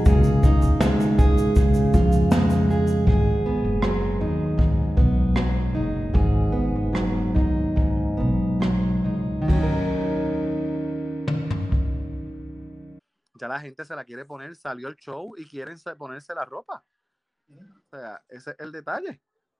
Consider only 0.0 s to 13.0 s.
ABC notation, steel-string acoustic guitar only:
X:1
M:4/4
L:1/8
Q:1/4=76
K:Abdor
V:1 name="Steel-string acoustic guitar"
[D,A] E A, A D, F A, A | [A,,A] C G, E A,, C G, E | [A,,A] C G, E A,, C G, E | [E,G,DEB]8 |]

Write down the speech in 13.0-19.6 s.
Ya la gente se la quiere poner, salió el show y quieren se- ponerse la ropa. O sea, ese es el detalle.